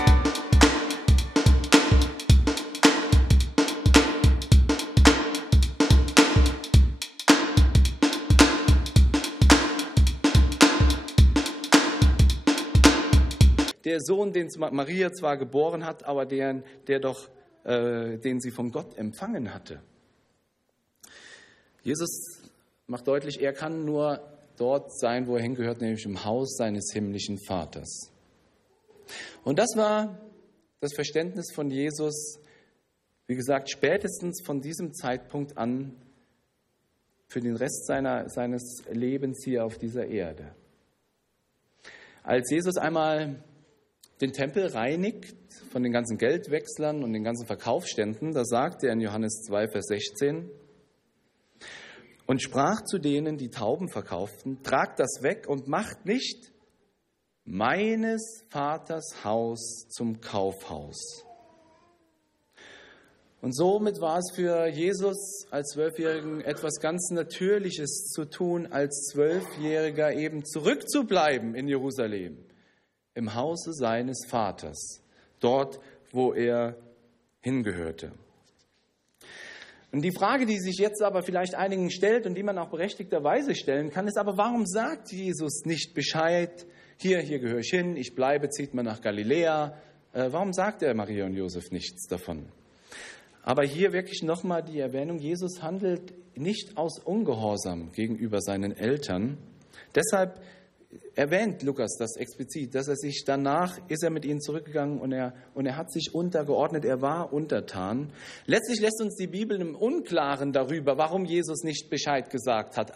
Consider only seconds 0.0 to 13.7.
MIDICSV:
0, 0, Header, 1, 2, 480
1, 0, Start_track
1, 0, Tempo, 555556
1, 63, Time_signature, 4, 2, 24, 8
1, 11848, End_track
2, 0, Start_track
2, 0, Title_t, "Drums"
2, 62, Note_on_c, 9, 36, 113
2, 63, Note_on_c, 9, 42, 80
2, 148, Note_off_c, 9, 36, 0
2, 149, Note_off_c, 9, 42, 0
2, 217, Note_on_c, 9, 38, 55
2, 304, Note_off_c, 9, 38, 0
2, 304, Note_on_c, 9, 42, 74
2, 390, Note_off_c, 9, 42, 0
2, 454, Note_on_c, 9, 36, 90
2, 456, Note_on_c, 9, 42, 52
2, 536, Note_on_c, 9, 39, 80
2, 541, Note_off_c, 9, 36, 0
2, 542, Note_off_c, 9, 42, 0
2, 542, Note_on_c, 9, 38, 105
2, 543, Note_on_c, 9, 42, 62
2, 622, Note_off_c, 9, 39, 0
2, 628, Note_off_c, 9, 38, 0
2, 629, Note_off_c, 9, 42, 0
2, 782, Note_on_c, 9, 42, 69
2, 868, Note_off_c, 9, 42, 0
2, 935, Note_on_c, 9, 42, 61
2, 936, Note_on_c, 9, 36, 94
2, 1021, Note_off_c, 9, 42, 0
2, 1022, Note_off_c, 9, 36, 0
2, 1023, Note_on_c, 9, 42, 63
2, 1109, Note_off_c, 9, 42, 0
2, 1175, Note_on_c, 9, 38, 69
2, 1261, Note_off_c, 9, 38, 0
2, 1263, Note_on_c, 9, 36, 95
2, 1264, Note_on_c, 9, 42, 74
2, 1349, Note_off_c, 9, 36, 0
2, 1351, Note_off_c, 9, 42, 0
2, 1415, Note_on_c, 9, 42, 41
2, 1496, Note_on_c, 9, 39, 89
2, 1501, Note_off_c, 9, 42, 0
2, 1501, Note_on_c, 9, 42, 66
2, 1503, Note_on_c, 9, 38, 114
2, 1583, Note_off_c, 9, 39, 0
2, 1587, Note_off_c, 9, 42, 0
2, 1589, Note_off_c, 9, 38, 0
2, 1655, Note_on_c, 9, 36, 79
2, 1742, Note_off_c, 9, 36, 0
2, 1742, Note_on_c, 9, 42, 66
2, 1828, Note_off_c, 9, 42, 0
2, 1897, Note_on_c, 9, 42, 49
2, 1983, Note_off_c, 9, 42, 0
2, 1983, Note_on_c, 9, 36, 117
2, 1983, Note_on_c, 9, 42, 85
2, 2070, Note_off_c, 9, 36, 0
2, 2070, Note_off_c, 9, 42, 0
2, 2135, Note_on_c, 9, 38, 55
2, 2222, Note_off_c, 9, 38, 0
2, 2222, Note_on_c, 9, 42, 77
2, 2308, Note_off_c, 9, 42, 0
2, 2374, Note_on_c, 9, 42, 48
2, 2453, Note_on_c, 9, 39, 77
2, 2460, Note_off_c, 9, 42, 0
2, 2460, Note_on_c, 9, 38, 102
2, 2460, Note_on_c, 9, 42, 66
2, 2540, Note_off_c, 9, 39, 0
2, 2546, Note_off_c, 9, 38, 0
2, 2547, Note_off_c, 9, 42, 0
2, 2700, Note_on_c, 9, 42, 70
2, 2702, Note_on_c, 9, 36, 80
2, 2786, Note_off_c, 9, 42, 0
2, 2789, Note_off_c, 9, 36, 0
2, 2854, Note_on_c, 9, 42, 58
2, 2857, Note_on_c, 9, 36, 92
2, 2941, Note_off_c, 9, 42, 0
2, 2941, Note_on_c, 9, 42, 61
2, 2944, Note_off_c, 9, 36, 0
2, 3028, Note_off_c, 9, 42, 0
2, 3093, Note_on_c, 9, 38, 73
2, 3179, Note_off_c, 9, 38, 0
2, 3181, Note_on_c, 9, 42, 73
2, 3267, Note_off_c, 9, 42, 0
2, 3333, Note_on_c, 9, 36, 72
2, 3333, Note_on_c, 9, 42, 44
2, 3413, Note_on_c, 9, 39, 80
2, 3418, Note_off_c, 9, 42, 0
2, 3418, Note_on_c, 9, 42, 66
2, 3420, Note_off_c, 9, 36, 0
2, 3420, Note_on_c, 9, 38, 105
2, 3500, Note_off_c, 9, 39, 0
2, 3504, Note_off_c, 9, 42, 0
2, 3506, Note_off_c, 9, 38, 0
2, 3661, Note_on_c, 9, 42, 66
2, 3662, Note_on_c, 9, 36, 85
2, 3747, Note_off_c, 9, 42, 0
2, 3749, Note_off_c, 9, 36, 0
2, 3817, Note_on_c, 9, 42, 48
2, 3903, Note_off_c, 9, 42, 0
2, 3903, Note_on_c, 9, 36, 112
2, 3903, Note_on_c, 9, 42, 84
2, 3989, Note_off_c, 9, 42, 0
2, 3990, Note_off_c, 9, 36, 0
2, 4055, Note_on_c, 9, 38, 56
2, 4140, Note_on_c, 9, 42, 71
2, 4141, Note_off_c, 9, 38, 0
2, 4227, Note_off_c, 9, 42, 0
2, 4293, Note_on_c, 9, 42, 52
2, 4295, Note_on_c, 9, 36, 88
2, 4373, Note_on_c, 9, 39, 77
2, 4379, Note_on_c, 9, 38, 106
2, 4380, Note_off_c, 9, 42, 0
2, 4380, Note_on_c, 9, 42, 64
2, 4381, Note_off_c, 9, 36, 0
2, 4459, Note_off_c, 9, 39, 0
2, 4466, Note_off_c, 9, 38, 0
2, 4466, Note_off_c, 9, 42, 0
2, 4619, Note_on_c, 9, 42, 69
2, 4706, Note_off_c, 9, 42, 0
2, 4772, Note_on_c, 9, 42, 56
2, 4776, Note_on_c, 9, 36, 92
2, 4859, Note_off_c, 9, 42, 0
2, 4860, Note_on_c, 9, 42, 64
2, 4862, Note_off_c, 9, 36, 0
2, 4947, Note_off_c, 9, 42, 0
2, 5013, Note_on_c, 9, 38, 72
2, 5100, Note_off_c, 9, 38, 0
2, 5102, Note_on_c, 9, 42, 78
2, 5103, Note_on_c, 9, 36, 97
2, 5188, Note_off_c, 9, 42, 0
2, 5189, Note_off_c, 9, 36, 0
2, 5254, Note_on_c, 9, 42, 45
2, 5336, Note_on_c, 9, 39, 92
2, 5340, Note_off_c, 9, 42, 0
2, 5341, Note_on_c, 9, 42, 62
2, 5343, Note_on_c, 9, 38, 113
2, 5422, Note_off_c, 9, 39, 0
2, 5427, Note_off_c, 9, 42, 0
2, 5429, Note_off_c, 9, 38, 0
2, 5496, Note_on_c, 9, 36, 80
2, 5580, Note_on_c, 9, 42, 71
2, 5582, Note_off_c, 9, 36, 0
2, 5667, Note_off_c, 9, 42, 0
2, 5736, Note_on_c, 9, 42, 47
2, 5821, Note_off_c, 9, 42, 0
2, 5821, Note_on_c, 9, 42, 80
2, 5823, Note_on_c, 9, 36, 114
2, 5907, Note_off_c, 9, 42, 0
2, 5909, Note_off_c, 9, 36, 0
2, 6063, Note_on_c, 9, 42, 74
2, 6149, Note_off_c, 9, 42, 0
2, 6216, Note_on_c, 9, 42, 51
2, 6297, Note_on_c, 9, 39, 76
2, 6303, Note_off_c, 9, 42, 0
2, 6303, Note_on_c, 9, 38, 99
2, 6304, Note_on_c, 9, 42, 66
2, 6383, Note_off_c, 9, 39, 0
2, 6390, Note_off_c, 9, 38, 0
2, 6390, Note_off_c, 9, 42, 0
2, 6543, Note_on_c, 9, 36, 84
2, 6543, Note_on_c, 9, 42, 73
2, 6629, Note_off_c, 9, 42, 0
2, 6630, Note_off_c, 9, 36, 0
2, 6696, Note_on_c, 9, 42, 56
2, 6697, Note_on_c, 9, 36, 91
2, 6782, Note_off_c, 9, 42, 0
2, 6784, Note_off_c, 9, 36, 0
2, 6784, Note_on_c, 9, 42, 67
2, 6870, Note_off_c, 9, 42, 0
2, 6934, Note_on_c, 9, 38, 72
2, 7020, Note_off_c, 9, 38, 0
2, 7023, Note_on_c, 9, 42, 73
2, 7109, Note_off_c, 9, 42, 0
2, 7174, Note_on_c, 9, 36, 80
2, 7174, Note_on_c, 9, 42, 42
2, 7256, Note_on_c, 9, 39, 88
2, 7260, Note_off_c, 9, 42, 0
2, 7260, Note_on_c, 9, 42, 59
2, 7261, Note_off_c, 9, 36, 0
2, 7262, Note_on_c, 9, 38, 107
2, 7342, Note_off_c, 9, 39, 0
2, 7347, Note_off_c, 9, 42, 0
2, 7349, Note_off_c, 9, 38, 0
2, 7502, Note_on_c, 9, 42, 67
2, 7503, Note_on_c, 9, 36, 91
2, 7588, Note_off_c, 9, 42, 0
2, 7589, Note_off_c, 9, 36, 0
2, 7657, Note_on_c, 9, 42, 51
2, 7742, Note_off_c, 9, 42, 0
2, 7742, Note_on_c, 9, 36, 109
2, 7742, Note_on_c, 9, 42, 83
2, 7828, Note_off_c, 9, 42, 0
2, 7829, Note_off_c, 9, 36, 0
2, 7896, Note_on_c, 9, 38, 53
2, 7982, Note_off_c, 9, 38, 0
2, 7983, Note_on_c, 9, 42, 77
2, 8069, Note_off_c, 9, 42, 0
2, 8135, Note_on_c, 9, 36, 87
2, 8136, Note_on_c, 9, 42, 55
2, 8214, Note_on_c, 9, 39, 86
2, 8220, Note_on_c, 9, 38, 101
2, 8221, Note_off_c, 9, 42, 0
2, 8221, Note_on_c, 9, 42, 69
2, 8222, Note_off_c, 9, 36, 0
2, 8300, Note_off_c, 9, 39, 0
2, 8307, Note_off_c, 9, 38, 0
2, 8307, Note_off_c, 9, 42, 0
2, 8460, Note_on_c, 9, 42, 69
2, 8546, Note_off_c, 9, 42, 0
2, 8612, Note_on_c, 9, 42, 57
2, 8616, Note_on_c, 9, 36, 86
2, 8698, Note_off_c, 9, 42, 0
2, 8699, Note_on_c, 9, 42, 62
2, 8702, Note_off_c, 9, 36, 0
2, 8785, Note_off_c, 9, 42, 0
2, 8851, Note_on_c, 9, 38, 69
2, 8937, Note_off_c, 9, 38, 0
2, 8940, Note_on_c, 9, 42, 74
2, 8941, Note_on_c, 9, 36, 93
2, 9026, Note_off_c, 9, 42, 0
2, 9028, Note_off_c, 9, 36, 0
2, 9089, Note_on_c, 9, 42, 45
2, 9172, Note_on_c, 9, 39, 94
2, 9175, Note_off_c, 9, 42, 0
2, 9176, Note_on_c, 9, 42, 62
2, 9178, Note_on_c, 9, 38, 105
2, 9258, Note_off_c, 9, 39, 0
2, 9263, Note_off_c, 9, 42, 0
2, 9265, Note_off_c, 9, 38, 0
2, 9335, Note_on_c, 9, 36, 70
2, 9419, Note_on_c, 9, 42, 77
2, 9421, Note_off_c, 9, 36, 0
2, 9506, Note_off_c, 9, 42, 0
2, 9575, Note_on_c, 9, 42, 47
2, 9660, Note_off_c, 9, 42, 0
2, 9660, Note_on_c, 9, 42, 78
2, 9662, Note_on_c, 9, 36, 120
2, 9746, Note_off_c, 9, 42, 0
2, 9749, Note_off_c, 9, 36, 0
2, 9815, Note_on_c, 9, 38, 58
2, 9901, Note_off_c, 9, 38, 0
2, 9901, Note_on_c, 9, 42, 79
2, 9987, Note_off_c, 9, 42, 0
2, 10055, Note_on_c, 9, 42, 54
2, 10137, Note_on_c, 9, 39, 83
2, 10142, Note_off_c, 9, 42, 0
2, 10143, Note_on_c, 9, 38, 100
2, 10144, Note_on_c, 9, 42, 67
2, 10223, Note_off_c, 9, 39, 0
2, 10230, Note_off_c, 9, 38, 0
2, 10230, Note_off_c, 9, 42, 0
2, 10384, Note_on_c, 9, 36, 87
2, 10384, Note_on_c, 9, 42, 64
2, 10470, Note_off_c, 9, 36, 0
2, 10470, Note_off_c, 9, 42, 0
2, 10535, Note_on_c, 9, 42, 57
2, 10537, Note_on_c, 9, 36, 96
2, 10621, Note_off_c, 9, 42, 0
2, 10624, Note_off_c, 9, 36, 0
2, 10624, Note_on_c, 9, 42, 65
2, 10711, Note_off_c, 9, 42, 0
2, 10777, Note_on_c, 9, 38, 68
2, 10864, Note_off_c, 9, 38, 0
2, 10867, Note_on_c, 9, 42, 74
2, 10953, Note_off_c, 9, 42, 0
2, 11016, Note_on_c, 9, 36, 82
2, 11017, Note_on_c, 9, 42, 42
2, 11099, Note_on_c, 9, 39, 86
2, 11102, Note_off_c, 9, 36, 0
2, 11103, Note_off_c, 9, 42, 0
2, 11103, Note_on_c, 9, 42, 64
2, 11105, Note_on_c, 9, 38, 111
2, 11185, Note_off_c, 9, 39, 0
2, 11190, Note_off_c, 9, 42, 0
2, 11192, Note_off_c, 9, 38, 0
2, 11344, Note_on_c, 9, 42, 70
2, 11345, Note_on_c, 9, 36, 96
2, 11431, Note_off_c, 9, 36, 0
2, 11431, Note_off_c, 9, 42, 0
2, 11499, Note_on_c, 9, 42, 51
2, 11584, Note_off_c, 9, 42, 0
2, 11584, Note_on_c, 9, 36, 120
2, 11584, Note_on_c, 9, 42, 83
2, 11671, Note_off_c, 9, 36, 0
2, 11671, Note_off_c, 9, 42, 0
2, 11738, Note_on_c, 9, 38, 56
2, 11821, Note_on_c, 9, 42, 79
2, 11824, Note_off_c, 9, 38, 0
2, 11848, Note_off_c, 9, 42, 0
2, 11848, End_track
0, 0, End_of_file